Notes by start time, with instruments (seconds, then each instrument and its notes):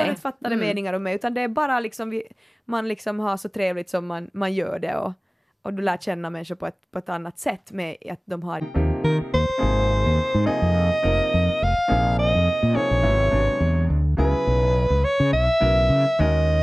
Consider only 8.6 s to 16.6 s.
8.74 fretless electric bass D#2, grand piano C3 F3 A#3 D#4 G4
9.04 fretless electric bass D#3, soprano saxophone A#4
9.21 muted fretless electric bass stroke
9.34 fretless electric bass D#2, soprano saxophone C5
9.49 muted fretless electric bass stroke
9.58 grand piano C3 F3 A#3 D#4 G#4
9.62 fretless electric bass G#1
10.06 fretless electric bass D#2
10.34 fretless electric bass G#2
10.46 grand piano C3 F3 A#3 D#4 G#4, soprano saxophone D#5, muted fretless electric bass stroke
10.62 fretless electric bass F2
11.02 fretless electric bass F1, grand piano C3 F3 A#3 D#4 A#4
11.34 fretless electric bass F2
11.49 muted fretless electric bass stroke
11.62 fretless electric bass F1, soprano saxophone F5
11.88 fretless electric bass A#1, grand piano C3 F3 A#3 D#4 G#4
12.19 soprano saxophone D#5
12.35 fretless electric bass F2
12.63 fretless electric bass A#2
12.73 grand piano C3 F3 A#3 D#4 G#4, soprano saxophone C#5, muted fretless electric bass stroke
12.91 fretless electric bass A#1
13.02 fretless electric bass G#1, grand piano C3 F#3 G#3 B3 E4
13.30 fretless electric bass G#1, grand piano C3 F#3 G#3 B3 D4
13.60 fretless electric bass E2
13.90 fretless electric bass D2
14.17 fretless electric bass C#2, grand piano C#3 F#3 B3 E4 G#4, soprano saxophone B4
14.47 fretless electric bass B1
14.90 fretless electric bass C#2
15.04 soprano saxophone C#5
15.20 fretless electric bass C#3
15.32 fretless electric bass B1, soprano saxophone E5
15.60 fretless electric bass B1, grand piano C#3 F#3 B3 E4 A#4
15.89 fretless electric bass C#3
16.19 fretless electric bass D#2, grand piano D#3 G#3 C#4 F#4 A#4, soprano saxophone D#5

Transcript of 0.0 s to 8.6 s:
förutfattade Mm. meningar om mig, utan det är bara liksom vi, man liksom har så trevligt som man, man gör det och, och du lär känna människor på ett, på ett annat sätt med att de har